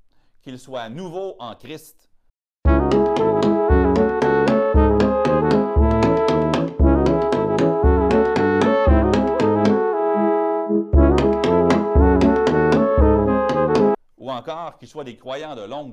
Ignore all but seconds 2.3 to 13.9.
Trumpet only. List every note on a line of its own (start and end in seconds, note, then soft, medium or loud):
2.67 2.81 C#4 medium
2.79 2.95 D#4 medium
2.93 3.19 E4 medium
3.20 3.33 E4 medium
3.33 3.43 E4 medium
3.43 3.70 E4 medium
3.68 3.86 F#4 medium
3.85 3.98 E4 medium
3.97 4.22 F#4 medium
4.23 4.50 F#4 medium
4.48 4.74 A4 medium
4.76 4.92 D#4 medium
4.90 5.02 E4 medium
5.00 5.26 G#4 medium
5.28 5.41 G#4 medium
5.42 5.55 F#4 medium
5.54 5.79 E4 medium
5.79 6.56 E4 medium
6.83 6.97 C#4 medium
6.95 7.07 D#4 medium
7.06 7.30 E4 medium
7.30 7.47 E4 medium
7.47 7.58 E4 medium
7.59 7.85 E4 medium
7.83 7.99 F#4 medium
7.98 8.11 E4 medium
8.10 8.36 F#4 medium
8.37 8.64 F#4 medium
8.62 8.89 A4 medium
8.87 9.04 C4 medium
9.03 9.17 D#4 medium
9.16 9.39 E4 medium
9.37 9.57 D#4 medium
9.37 9.42 G#4 medium
9.56 9.66 E4 medium
9.68 9.95 F#4 medium
9.94 10.70 E4 medium
10.97 11.14 C#4 medium
11.12 11.25 D#4 medium
11.24 11.49 E4 medium
11.49 11.63 E4 medium
11.63 11.73 E4 medium
11.76 12.03 E4 medium
12.01 12.17 F#4 medium
12.16 12.27 E4 soft
12.26 12.50 F#4 medium
12.51 12.78 F#4 medium
12.76 13.02 A4 medium
13.01 13.17 D#4 medium
13.16 13.26 E4 medium
13.27 13.50 G#4 medium
13.53 13.66 G#4 medium
13.67 13.80 F#4 medium
13.79 13.95 E4 medium